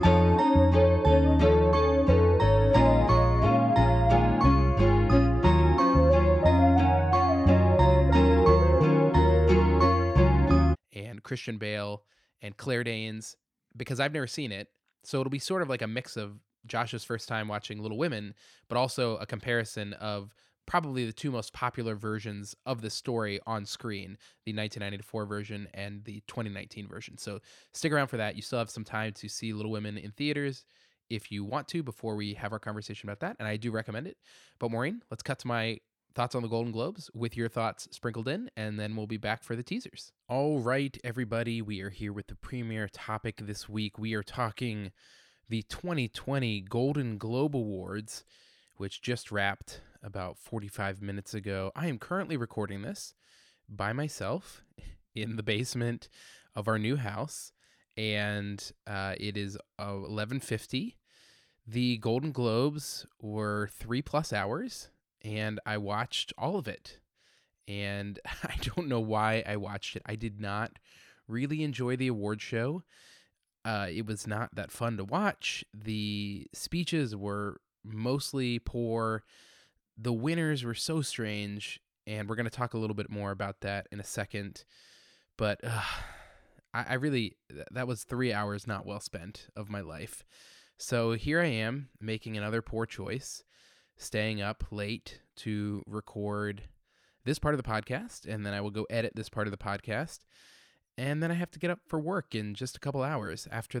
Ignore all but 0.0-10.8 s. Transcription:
X:1
M:4/4
L:1/16
Q:1/4=89
K:Ebm
V:1 name="Synth bell"
=a2 b2 z2 a3 z ^c' z3 b z | b2 d'2 z2 b3 z d' z3 e' z | b2 d'2 z2 b3 z d' z3 b z | b2 d'2 z2 b3 z d' z3 e' z |]
V:2 name="Soft synth lead"
z2 ^c2 c2 c e c4 _c2 ^c c | e4 f8 z4 | z2 =c2 d2 e f g3 e3 d2 | B2 B =c B8- B2 z2 |]
V:3 name="Steel-string acoustic guitar"
[F,^CE=A]2 [CE]2 [F,CEA]2 [CEA]2 [F,CEA]2 [CEA]2 [F,CEA]2 [CEA]2 | [B,,E,A,DF]2 [A,DF]2 [E,A,DF]2 [A,DF]2 [B,,E,A,DF]2 [A,DF]2 [E,A,DF]2 [A,DF]2 | [E,G,DF]2 [G,DF]2 [E,G,DF]2 [DF]2 [E,D]2 [DF]2 [E,G,DF]2 [G,DF]2 | [E,G,DF]2 [G,DF]2 [E,G,DF]2 [G,DF]2 [E,G,DF]2 [DF]2 [E,G,DF]2 [G,DF]2 |]
V:4 name="Fingered electric bass" clef=bass
F,,2 z F,,3 E,,6 F,,2 ^G,,,2 | B,,,2 B,,,2 B,,2 B,,,4 =C,,2 A,,,2 B,,,2 | E,,2 z E,,3 F,,6 G,,2 D,,2 | E,,2 E,,2 E,2 E,,4 F,,2 D,,2 E,,2 |]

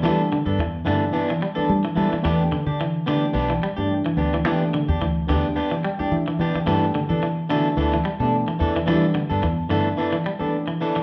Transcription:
X:1
M:4/4
L:1/16
Q:"Swing 16ths" 1/4=109
K:G
V:1 name="Clean electric guitar"
[B,DA] z2 [B,DA] z2 [E,B,DA] z [E,B,D] z2 [B,DA] z2 [E,B,DA] z | [B,DG] z2 [DG] z2 [B,DG] z [B,DG] z2 [DG] z2 [B,DG] z | [B,DG] z2 [DG] z2 [B,DG] z [B,DG] z2 [DG] z2 [B,DG] z | [E,B,DA] z2 [B,DA] z2 [E,B,DA] z [E,B,DA] z2 [DA] z2 [E,DA] z |
[E,B,DA] z2 [B,DA] z2 [E,B,DA] z [E,B,DA] z2 [B,DA] z2 [E,B,DA] z |]
V:2 name="Tine electric piano"
z16 | z16 | z8 z2 g2 e2 d2 | z16 |
z16 |]
V:3 name="Tine electric piano"
[E,A,DG]3 z3 [E,A,DG]2 z3 [E,A,DG]2 z3 | [E,A,DG]3 z3 [E,A,DG]2 z3 [E,A,DG]2 z3 | [E,A,DG]3 z3 [E,A,DG]2 z3 [E,A,DG]2 z3 | [E,A,DG]3 z3 [E,A,DF]2 z3 [E,A,DG]2 z3 |
[E,A,DG]3 z3 [E,A,DA]2 z3 [E,A,DG]2 z3 |]
V:4 name="Clean electric guitar" clef=bass
E,2 D,2 E,2 D,2 z E, G,2 z E,2 E, | E,2 D,2 E,2 D,2 z E, G,2 z E,2 E, | E,2 D,2 E,2 D,2 z E, G,2 z E,2 E, | E,2 D,2 E,2 D,2 z E, G,2 z E,2 E, |
E,2 D,2 E,2 D,2 z E, G,2 z E,2 E, |]
V:5 name="Fingered electric bass" clef=bass
G,3 G,, E,,2 G,,2 z4 G, z G, z | E,,2 z D,4- D, B,,,2 z G,,2 z D,,2 | E,3 E,, D,,2 E,,2 z4 E, z E, z | G,,2 z E,4- E, D,,2 z B,,2 z E,,2 |
G,3 G,, E,,2 G,,2 z8 |]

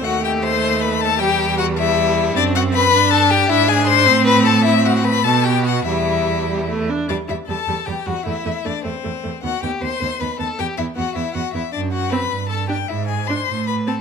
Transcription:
X:1
M:6/8
L:1/16
Q:3/8=103
K:Em
V:1 name="Violin"
f2 g2 c'4 b2 a2 | g4 f2 e6 | d2 f2 b4 a2 g2 | e2 ^g2 ^b4 =b2 a2 |
e2 f2 b2 a2 g2 f2 | e8- e2 z2 | d2 e2 a4 g2 f2 | e4 d2 c6 |
f2 g2 c'4 b2 a2 | g2 e2 f2 e2 f2 e2 | d2 f2 b4 a2 g2 | e2 ^g2 ^b4 =b2 a2 |]
V:2 name="Violin"
F2 G2 c4 B2 A2 | G4 F2 E6 | D2 F2 B4 A2 G2 | E2 ^G2 ^B4 =B2 A2 |
E2 F2 B2 A2 G2 F2 | E8- E2 z2 | D2 E2 A4 G2 F2 | E4 D2 C6 |
F2 G2 c4 B2 A2 | G2 E2 F2 E2 F2 E2 | D2 F2 B4 A2 G2 | E2 ^G2 ^B4 =B2 A2 |]
V:3 name="Viola"
A,12 | G,6 G,6 | C6 D6 | D6 C6 |
C6 B,6 | G,6 G,2 A,2 D2 | G,2 G,2 G,2 G,2 G,2 G,2 | A,2 A,2 A,2 A,2 A,2 A,2 |
B,2 B,2 B,2 B,2 B,2 B,2 | B,2 B,2 B,2 B,2 B,2 B,2 | z4 C z4 z D z | z4 D z4 z C z |]
V:4 name="Cello" clef=bass
^D,,12 | E,,12 | F,,6 G,,6 | ^G,,6 A,,6- |
A,,6 B,,6 | E,,8- E,,2 z2 | E,,2 E,,2 E,,2 E,,2 E,,2 E,,2 | E,,2 E,,2 E,,2 E,,2 E,,2 E,,2 |
^D,,2 D,,2 D,,2 D,,2 D,,2 D,,2 | E,,2 E,,2 E,,2 E,,2 E,,2 E,,2 | F,,6 G,,6 | ^G,,6 A,,6 |]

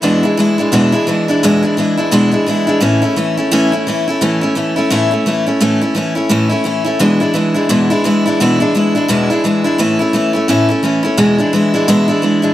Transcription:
X:1
M:4/4
L:1/8
Q:"Swing" 1/4=172
K:A
V:1 name="Steel-string acoustic guitar"
[E,,B,,E,G,DE] [E,G,DE] [E,G,DE] [E,G,DE] [E,,B,,E,G,DE] [E,G,DE] [E,G,DE] [E,G,DE] | [E,,B,,E,G,DE] [E,G,DE] [E,G,DE] [E,G,DE] [E,,B,,E,G,DE] [E,G,DE] [E,G,DE] [E,G,DE] | [A,,E,A,CE] [A,CE] [E,A,CE] [A,CE] [A,,E,A,CE] [A,CE] [E,A,CE] [A,CE] | [A,,E,A,CE] [A,CE] [E,A,CE] [A,CE] [A,,E,A,CE] [A,CE] [E,A,CE] [A,CE] |
[A,,E,A,CE] [A,CE] [E,A,CE] [A,CE] [A,,E,A,CE] [A,CE] [E,A,CE] [A,CE] | [E,,B,,E,G,DE] [E,G,DE] [E,G,DE] [E,G,DE] [E,,B,,E,G,DE] [E,G,DE] [E,G,DE] [E,G,DE] | [E,,B,,E,G,DE] [E,G,DE] [E,G,DE] [E,G,DE] [E,,B,,E,G,DE] [E,G,DE] [E,G,DE] [E,G,DE] | [A,,E,A,CE] [A,CE] [E,A,CE] [A,CE] [A,,E,A,CE] [A,CE] [E,A,CE] [A,CE] |
[E,,B,,E,G,DE] [E,G,DE] [E,G,DE] [E,G,DE] [E,,B,,E,G,DE] [E,G,DE] [E,G,DE] [E,G,DE] |]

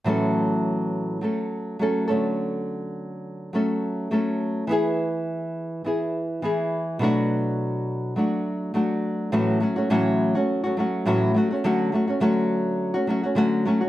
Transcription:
X:1
M:4/4
L:1/16
Q:"Swing 16ths" 1/4=104
K:A
V:1 name="Nylon-string guitar"
[A,,E,F,A,CA]8 [F,A,CA]4 [F,A,CA]2 [D,F,A,CA]2- | [D,F,A,CA]8 [F,A,CA]4 [F,A,CA]4 | [E,B,EG]8 [E,B,EG]4 [E,B,EG]4 | [B,,F,A,DF]8 [F,A,DF]4 [F,A,DF]4 |
[A,,E,F,A,CF]2 [F,A,CF] [F,A,CF] [A,,E,F,A,CF]3 [F,A,CF]2 [F,A,CF] [F,A,CF]2 [A,,E,F,A,CF]2 [F,A,CF] [A,CF] | [D,F,A,CF]2 [F,A,CF] [A,CF] [D,F,A,CF]4- [D,F,A,CF] [A,CF] [F,A,CF] [A,CF] [D,F,A,CF]2 [F,A,CF] [A,CF] |]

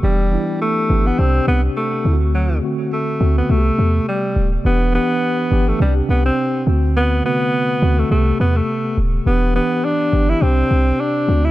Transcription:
X:1
M:4/4
L:1/16
Q:"Swing 16ths" 1/4=104
K:Em
V:1 name="Tine electric piano"
[E,B,DG]2 [E,B,DE]4 [E,B,DG]2 [C,CDG]4 z2 [D,A,CEF]2- | [D,A,CEF]2 [D,A,CF]4 [D,A,CF]2 [C,A,B,FG]6 z2 | [E,B,DG]2 [E,B,DG]4 [E,B,DG]2 [C,CDG]4 z2 [D,A,CF]2- | [D,A,CF]2 [C,D,A,F]4 [D,A,CF]2 [C,A,B,G]6 z2 |
[E,B,DG]2 [E,B,DG]4 [E,B,DG]2 [C,CDG]4 z2 [D,A,CF]2 |]
V:2 name="Alto saxophone"
G,4 A,3 B, C2 B,2 A,3 z | F,2 z2 A,3 B, A,4 G,3 z | B,2 B,4- B, A, G,2 B, C3 z2 | B,2 B,4- B, A, A,2 B, A,3 z2 |
B,2 B,2 D3 E C4 D3 E |]
V:3 name="808-style bass" clef=bass
E,,,3 z3 G,,,2 C,,2 C,,2 z2 D,,2- | D,,3 z3 D,,2 C,,2 E,,2 z2 D,,,2 | E,,,3 z3 G,,,2 C,,2 C,,2 z2 D,,2- | D,,3 z3 D,,2 C,,2 E,,2 z2 D,,,2 |
E,,,3 z3 G,,,2 C,,2 C,,2 z2 D,,2 |]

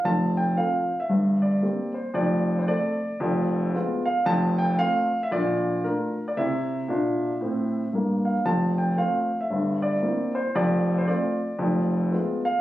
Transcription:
X:1
M:4/4
L:1/16
Q:"Swing" 1/4=114
K:F
V:1 name="Grand piano"
a2 g2 f3 e3 d4 c2 | d3 c d8- d2 f2 | a2 g2 f3 e d4 B3 d | e12 z2 f2 |
a2 g2 f3 e3 d4 c2 | d3 c d8- d2 f2 |]
V:2 name="Grand piano"
[F,,,F,,]4 [F,CA]4 [G,,,G,,]4 [B,CG]4 | [F,,,F,,]4 [A,CA]4 [F,,,F,,]4 [_A,_CF]4 | [F,,,F,,]4 [A,CF]4 [B,,,B,,]4 [A,DF]4 | [C,E]4 [B,,D]4 [A,,C]4 [G,,B,]4 |
[F,,,F,,]4 [A,CF]4 [G,,,G,,]4 [B,CE]4 | [F,,,F,,]4 [A,CF]4 [F,,,F,,]4 [_A,_CF]4 |]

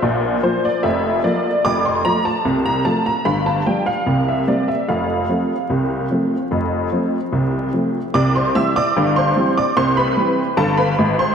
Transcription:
X:1
M:2/4
L:1/16
Q:1/4=74
K:F
V:1 name="Honky-tonk piano"
d2 c d e2 d2 | d' c' b a2 b a b | =b a g f2 e d e | f8- |
f6 z2 | [K:C] [dd'] [cc'] [ee'] [dd']2 [cc']2 [dd'] | [cc'] [Bb]3 [Aa] [Bb]2 [cc'] |]
V:2 name="Honky-tonk piano" clef=bass
[B,,,B,,]2 [F,B,F]2 [F,,,F,,]2 [F,B,F]2 | [F,,,F,,]2 [F,A,F]2 [C,,C,]2 [F,A,F]2 | [G,,,G,,]2 [F,G,D]2 [C,,C,]2 [G,B,C]2 | [F,,,F,,]2 [F,A,C]2 [C,,C,]2 [F,A,C]2 |
[F,,,F,,]2 [F,A,C]2 [C,,C,]2 [F,A,C]2 | [K:C] [C,,C,]2 [E,G,C]2 [G,,,G,,]2 [E,G,C]2 | [C,,C,]2 [E,G,C]2 [G,,,G,,]2 [_A,,,_A,,]2 |]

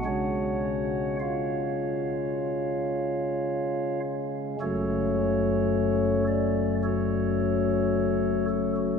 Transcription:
X:1
M:4/4
L:1/16
Q:1/4=53
K:F#m
V:1 name="Pipe organ"
[Fcf]4 [^Ec^e]8- [Ece]2 z2 | [FAc]6 d2 [FAc]6 A F |]
V:2 name="Pipe organ" clef=bass
[C,G,C]16 | [F,,,F,,F,A,C]16 |]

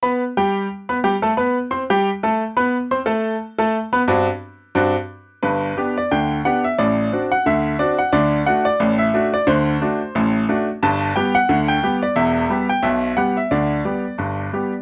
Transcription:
X:1
M:2/4
L:1/16
Q:"Swing 16ths" 1/4=89
K:G
V:1 name="Grand piano"
[B,Bb]2 [G,Gg]3 [B,Bb] [G,Gg] [A,Aa] | [B,Bb]2 [Ccc'] [G,Gg]2 [A,Aa]2 [B,Bb]- | [B,Bb] [Ccc'] [A,Aa]3 [A,Aa]2 [B,Bb] | [G,,CDF]2 z2 [G,,CDF]2 z2 |
B3 d g2 f e | d3 f e2 d f | d2 f d2 e2 d | c6 z2 |
a2 g f2 g2 d | e3 g e2 f e | d8 |]
V:2 name="Grand piano"
z8 | z8 | z8 | z8 |
[G,,,G,,]2 [B,DG]2 [D,,D,]2 [B,DG]2 | [A,,,A,,]2 [CDF]2 [D,,D,]2 [CDF]2 | [D,,D,]2 [A,DF]2 [A,,,A,,]2 [A,DF]2 | [D,,D,]2 [A,DF]2 [A,,,A,,]2 [A,DF]2 |
[G,,,G,,]2 [G,B,G]2 [D,,D,]2 [G,B,G]2 | [E,,,E,,]2 [G,B,G]2 [B,,,B,,]2 [G,B,G]2 | [D,,D,]2 [G,B,G]2 [G,,,G,,]2 [G,B,G]2 |]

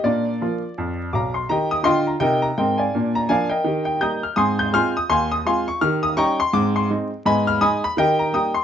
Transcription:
X:1
M:4/4
L:1/8
Q:"Swing" 1/4=167
K:Eb
V:1 name="Grand piano"
[Fd]6 [fbd'] c' | [egb] e' [egc'] b [Beg] b [Beg] [dfa]- | [dfa] b [dfa] [Beg]2 g [be'g'] f' | [ac'e'] g' [ac'f'] e' [fac'] e' [fac'] _d' |
f' e' [gb_d'] c' =d' c' z2 | [ea_c'] f' [ac'e'] c' [Beg] b [gbe'] =c' |]
V:2 name="Grand piano"
[B,,D]2 [F,B,F]2 F,,2 [_C,,_C,]2 | [E,G]2 [D,F]2 [C,E]2 [A,,C]2 | [B,,D]2 [F,B,D]2 [E,G]2 [G,B,E]2 | [A,,C]2 [A,CF]2 E,,2 [A,CF]2 |
[E,G]2 [G,_DE]2 [A,,C]2 [A,CE]2 | [A,,_C]2 [A,E]2 [E,G]2 [G,B,E]2 |]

